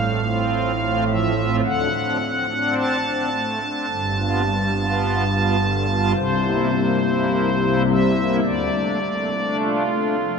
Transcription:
Already playing: A1 A2 A3 F5
0.23 C4 F4
0.80 C4 F4
1.08 F3 E5
1.38 C4 F4
1.64 D2 D3 F#5
1.94 C4 D4
2.21 C4
2.50 C4 D4
2.75 A5
3.05 C4 D4
3.34 A3
3.62 C4 D4
3.90 G1 G2
4.17 B3 F4
4.45 G3
4.75 B3 F4
5.32 B3 F4
5.61 D3
5.88 B3 F4
6.16 C2 C3 C5
6.44 A#3 E4
6.73 A#3
7.01 A#3 E4
7.59 A#3 E4
7.88 G3 E5
8.16 A#3 E4
8.43 D2 D3 D5
8.73 A3 D4
9.04 A3
9.33 A3 D4
9.62 F4
9.91 A3 D4
10.21 F3

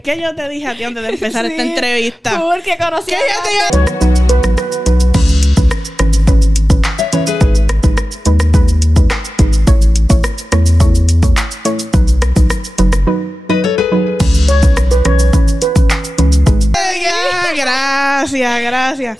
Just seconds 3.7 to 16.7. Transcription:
Already playing: D#3 F#3 B3 F#4
3.73 C#2 F#3 D#4 B4 C#5, closed hi-hat, shaker
3.87 cross-stick, shaker
4.01 B1 F#3 D#4 B4, shaker
4.16 shaker
4.29 B4, closed hi-hat, shaker
4.43 A1 F#3 D#4 B4, cross-stick, shaker
4.58 B4, cross-stick, shaker
4.72 shaker
4.86 B1 F#3 D#4 B4, closed hi-hat, shaker
5.00 shaker
5.14 C#2 E3 C#4 B4, kick, crash, shaker
5.28 shaker
5.43 closed hi-hat, shaker
5.57 C#2 E3 C#4 B4, kick, shaker
5.71 cross-stick, shaker
5.85 shaker
5.99 G#1 E3 C#4 B4, cross-stick, closed hi-hat, shaker
6.13 shaker
6.27 E3 C#4 B4, kick, shaker
6.42 shaker
6.56 closed hi-hat, shaker
6.70 E3 C#4 B4, kick, shaker
6.84 clap, shaker
6.99 C#5 E5, shaker
7.13 E3 C#4 B4 C#5, closed hi-hat, shaker
7.27 G#4 B4, shaker
7.41 G#1 G#3 D#4 B4, kick, shaker
7.55 shaker
7.69 cross-stick, closed hi-hat, shaker
7.83 G#1 G#3 D#4 B4, kick, shaker
7.97 cross-stick, shaker
8.12 shaker
8.26 D#2 G#3 D#4 B4, closed hi-hat, shaker
8.40 cross-stick, shaker
8.54 G#3 D#4 B4, kick, shaker
8.68 shaker
8.82 closed hi-hat, shaker
8.96 G#3 D#4 B4, kick, shaker
9.10 cross-stick, clap, shaker
9.25 shaker
9.39 G#1 G#3 D#4 B4, kick, closed hi-hat, shaker
9.53 shaker
9.67 A1 A3 E4 C#5, kick, shaker
9.81 shaker
9.96 closed hi-hat, shaker
10.09 A1 A3 E4 C#5, kick, shaker
10.24 cross-stick, shaker
10.38 shaker
10.52 E2 A3 E4 C#5, cross-stick, closed hi-hat, shaker
10.66 shaker
10.80 A3 E4 C#5, kick, shaker
10.95 shaker
11.09 closed hi-hat, shaker
11.23 A3 E4 C#5, kick, shaker
11.37 clap, shaker
11.51 shaker
11.65 A3 E4 C#5, closed hi-hat, shaker
11.79 shaker
11.93 B1 F#3 D#4 B4, kick, shaker
12.08 shaker
12.22 cross-stick, closed hi-hat, shaker
12.36 B1 F#3 D#4 B4, kick, shaker
12.50 cross-stick, shaker
12.64 shaker
12.78 F#1 F#3 D#4 B4, closed hi-hat, shaker
12.93 cross-stick, shaker
13.07 F#3 D#4 B4
13.49 F#3 D#4 B4 D#5
13.64 A4 C#5
13.78 G#4 B4
13.91 F#3 D#4 B4
14.20 C#2 E3 C#4 B4, kick, crash, shaker
14.34 shaker
14.48 C#5, closed hi-hat, shaker
14.62 B1 E3 C#4 B4, kick, shaker
14.77 cross-stick, shaker
14.91 B4, shaker
15.05 B1 E3 C#4 B4 C#5, cross-stick, closed hi-hat, shaker
15.19 shaker
15.33 E3 C#4 B4, kick, shaker
15.48 shaker
15.62 B4, closed hi-hat, shaker
15.75 E3 C#4 B4, kick, shaker
15.90 clap, shaker
16.04 shaker
16.18 C#2 E3 C#4 B4, closed hi-hat, shaker
16.32 shaker
16.46 G#1 G#3 D#4 B4, kick, shaker
16.61 shaker

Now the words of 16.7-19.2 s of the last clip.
decir? Ah, Gracias, gracias.